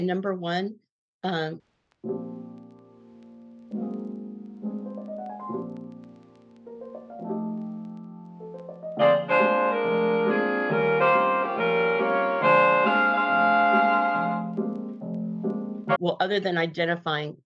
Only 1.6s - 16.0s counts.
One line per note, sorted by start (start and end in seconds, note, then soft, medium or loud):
2.03 3.77 A#2 soft
2.03 3.78 F3 soft
2.03 3.78 C4 soft
2.08 3.80 D4 soft
2.08 3.80 G4 soft
3.71 5.48 G#2 soft
3.71 5.49 F#3 soft
3.77 5.51 A#3 soft
3.77 4.62 C4 soft
3.82 4.64 G#4 soft
4.62 5.50 G#3 soft
4.62 5.49 C4 soft
4.62 5.51 D4 soft
4.62 5.52 G#4 soft
4.86 4.99 C5 soft
4.97 5.12 D5 soft
5.08 5.28 D#5 soft
5.18 5.37 F#5 soft
5.29 5.43 G#5 soft
5.40 5.55 C6 soft
5.49 7.23 A#2 soft
5.49 7.20 F3 soft
5.49 7.24 C4 soft
5.49 7.25 D4 soft
5.53 7.26 G4 soft
6.66 6.89 A#4 soft
6.81 7.08 C5 soft
6.95 7.18 D5 soft
7.10 7.32 F5 soft
7.19 8.94 F2 soft
7.19 8.96 F3 soft
7.24 8.97 A3 soft
7.24 8.98 D#4 soft
7.29 9.00 G4 soft
8.40 8.62 A4 soft
8.54 8.81 C5 soft
8.69 8.91 D5 soft
8.83 9.05 D#5 soft
8.97 9.35 A#1 medium
8.97 9.35 D3 medium
8.97 9.12 C4 medium
8.97 9.12 F4 medium
8.97 9.12 G#4 medium
8.97 9.12 D5 medium
9.28 9.68 G#3 medium
9.28 9.68 D4 medium
9.28 9.68 F4 medium
9.28 9.68 C5 medium
9.39 9.70 G#3 soft
9.39 9.70 A#3 soft
9.39 9.71 C4 soft
9.39 9.70 D4 soft
9.39 9.70 G4 medium
9.71 10.27 G#3 medium
9.71 10.27 D4 medium
9.71 10.28 F4 medium
9.71 10.27 A#4 medium
9.83 10.21 F1 medium
10.25 10.67 F3 medium
10.25 10.56 G#3 soft
10.25 10.56 A#3 soft
10.25 10.57 C4 soft
10.25 10.68 C4 medium
10.25 10.56 D4 soft
10.25 10.68 D4 medium
10.25 10.57 G4 soft
10.25 10.68 G#4 medium
10.69 11.07 D#2 medium
10.69 10.99 G3 medium
10.69 11.07 G3 medium
10.69 10.99 C#4 medium
10.69 10.99 F4 medium
10.69 10.99 A#4 medium
10.99 11.39 A#3 medium
10.99 11.39 F4 medium
10.99 11.39 G4 medium
10.99 11.39 C5 medium
11.13 11.43 G3 soft
11.13 11.43 C4 soft
11.13 11.43 C#4 soft
11.13 11.43 D#4 soft
11.13 11.43 F4 medium
11.42 11.56 F3 medium
11.42 11.56 A#3 medium
11.42 11.55 C#4 medium
11.42 11.57 G4 medium
11.56 11.93 A#1 medium
11.56 11.97 G3 medium
11.56 11.96 C#4 medium
11.56 11.97 F4 medium
11.56 11.96 A#4 medium
11.98 12.29 G3 soft
11.98 12.42 A#3 medium
11.98 12.29 C4 soft
11.98 12.30 C#4 soft
11.98 12.30 D#4 soft
11.98 12.41 F4 medium
11.98 12.30 F4 medium
11.98 12.42 G4 medium
11.98 12.42 C#5 loud
12.40 12.79 A#1 medium
12.40 12.79 D3 medium
12.40 12.82 G#3 medium
12.40 12.82 D4 medium
12.40 12.82 F4 medium
12.40 12.82 C5 loud
12.84 13.15 G#3 soft
12.84 13.15 A#3 soft
12.84 13.15 C4 soft
12.84 13.15 D4 soft
12.84 13.12 D4 medium
12.84 13.15 G4 medium
12.84 13.12 G#4 medium
12.84 13.12 C5 medium
12.84 13.12 F5 loud
13.14 14.40 D4 medium
13.14 14.40 G#4 medium
13.14 14.40 C5 medium
13.14 14.40 F5 loud
13.28 13.65 F1 medium
13.28 13.66 F2 medium
13.71 14.02 G#3 soft
13.71 14.02 A#3 soft
13.71 14.02 C4 soft
13.71 14.02 D4 soft
13.71 14.02 G4 medium
14.14 14.52 F1 medium
14.57 14.88 G#3 soft
14.57 14.88 A#3 soft
14.57 14.88 C4 soft
14.57 14.88 D4 soft
14.57 14.88 G4 soft
15.01 15.38 F1 medium
15.43 15.74 G#3 soft
15.43 15.74 A#3 soft
15.43 15.74 C4 soft
15.43 15.74 D4 soft
15.43 15.74 G4 soft
15.87 15.97 D#2 medium
15.87 15.97 A#3 medium
15.87 15.97 F4 medium
15.87 15.97 G4 medium
15.87 15.97 C#5 medium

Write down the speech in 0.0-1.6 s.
number one, um,